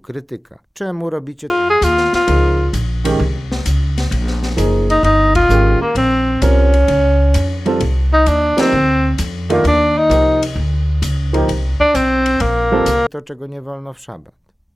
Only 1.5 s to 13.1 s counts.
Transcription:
Already playing: F2 F4
1.70 G#4
1.81 D#2 F4, hi-hat pedal, ride
1.97 snare
2.13 F4, muted upright bass stroke, snare, ride
2.27 C#2 F3 A#3 D#4 G#4, ride
2.73 A#1, hi-hat pedal, ride
3.04 D#3 G#3 C#4 G4, ride
3.19 C2
3.52 snare
3.66 C#2, hi-hat pedal, ride
3.98 snare, ride
4.11 A#1, ride
4.27 snare
4.43 snare
4.57 F#1 F3 A#3 D#4 G#4, hi-hat pedal, ride
4.90 D#4, ride
5.03 G1 D#4, ride
5.35 F4, kick, ride
5.49 G#1 D#3 G#3 C#4 G4, hi-hat pedal
5.81 A#3, muted upright bass stroke
5.95 A#1 C4, ride
6.41 C2 G3 C4 C#4 F4 A#4, hi-hat pedal, ride
6.73 ride
6.88 C#2, ride
7.34 F2, hi-hat pedal, ride
7.66 G3 C4 F4 A4, ride
7.80 C2, ride
8.13 D#4
8.26 D#2 D4, hi-hat pedal, ride
8.57 F3 A#3 C4 D#4 G4, muted upright bass stroke, snare, ride
8.72 D2
9.18 F2, hi-hat pedal, ride
9.49 D#3 A3 A#3 D4 F4, ride
9.64 D#2 D4, ride
9.97 D#4
10.09 C2 F3 A#3 D#4 G4, hi-hat pedal, ride
10.43 ride
10.56 D2
11.02 C#2, hi-hat pedal, ride
11.33 F3 A#3 D#4 G4, ride
11.48 C2, ride
11.80 D4, muted upright bass stroke, kick
11.94 B1 C4, hi-hat pedal, ride
12.26 ride
12.40 A#1 A#3, ride
12.72 G3 C4 F4 A4
12.86 C2, hi-hat pedal, ride

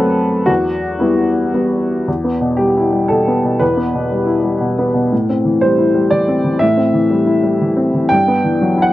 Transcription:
Already playing: F#2 F#3 A3 C4 A4 B4
0.46 E2 F#4
0.99 G3 B3 E4
1.54 G3 B3
2.08 E2
2.24 B3
2.41 B2
2.57 G3 G4
2.77 E4
2.92 G3
3.08 B2 A4
3.28 B3
3.44 B2
3.60 E2 B4
3.77 B3
3.94 B2
4.11 G3
4.26 E4
4.43 G3
4.60 B2
4.79 B3
4.94 B2
5.12 A2
5.29 C4
5.45 E3
5.61 G3 C5
5.78 E4
5.94 G3
6.11 E3 D5
6.28 C4
6.44 E3
6.59 A2 E5
6.77 C4
6.94 E3
7.10 G3
7.26 E4
7.43 G3
7.62 E3
7.77 C4
7.94 E3
8.09 G2 G5
8.28 B3
8.44 E3
8.61 F#3
8.77 E4
8.82 F#5

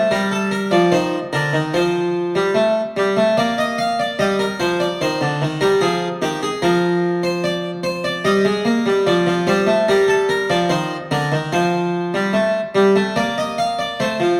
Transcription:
Already playing: A3
0.11 G3 A#4
0.31 A4
0.51 A#4
0.71 F3 D5
0.92 D#3 C5
1.33 D3 A#4
1.53 D#3
1.74 F3 C5
2.35 G3
2.55 A3
2.97 G3
3.17 A3
3.37 A#3 D5
3.58 D#5
3.78 F5
3.99 D5
4.19 G3 D#5
4.39 A#4
4.60 F3 C5
4.80 D5
5.01 D#3 C5
5.21 D3
5.42 D#3
5.61 G3 A#4
5.81 F3 G#4
6.22 D#3 G4
6.43 G#4
6.62 F3 A#4
7.23 C5
7.44 D5
7.83 C5
8.04 D5
8.25 G3 D#5
8.45 G#3
8.65 A#3
8.86 G3
9.07 F3 D5
9.27 F3
9.47 G3 C5
9.67 A3
9.88 G3 A#4
10.08 A4
10.29 A#4
10.50 F3 D5
10.69 D#3 C5
11.11 D3 A#4
11.32 D#3
11.53 F3 C5
12.14 G3
12.33 A3
12.75 G3
12.96 A3
13.16 A#3 D5
13.38 D#5
13.58 F5
13.79 D5
14.00 A3 C5
14.20 F3

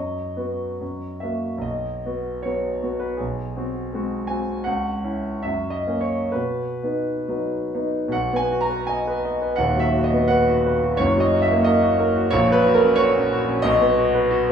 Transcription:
Already playing: F#2 D#5
0.37 B3 F#4
0.81 F#2
1.20 A#3 F#4 E5
1.58 B1 D#5
2.05 B3 F#4
2.42 F#3 B3 F#4 C#5
2.83 B3 F#4
2.99 B4
3.17 B1 G#4
3.56 C4 F#4
3.93 G#3 C4 F#4
4.27 C4 F#4 G#5
4.64 C#2 F#5
5.04 C#4 E4
5.43 F#2 E5
5.70 D#5
5.87 A#3 C#4
6.01 C#5
6.32 B2 B4
6.83 B3 D#4
7.28 F#3 B3 D#4
7.74 B3 D#4
8.08 B2 F#5
8.14 B1
8.33 B3 G#5
8.51 F#4
8.61 A#5
8.70 B4
8.87 D#5 G#5
9.07 B4
9.25 D#5
9.42 B4
9.56 D#1 D#2 F#5
9.76 F#3 E5
9.94 F#4
10.04 D#5
10.12 B3
10.28 B4 F#5
10.48 F#4
10.66 B4
10.83 F#4
10.97 F#1 F#2 C#5
11.16 F#3 D#5
11.34 F#4
11.42 E5
11.51 A#3
11.64 A#4 D#5
11.82 F#4
11.99 A#4
12.16 F#4
12.31 A#1 A#2 C#5
12.50 F#3 B4
12.66 F#4
12.74 A#4
12.83 C#4
12.96 F#4 C#5
13.16 C#4
13.32 F#4
13.48 C#4
13.62 B1 B2 D#5
13.81 B3
13.97 F#4
14.15 B4
14.31 F#4

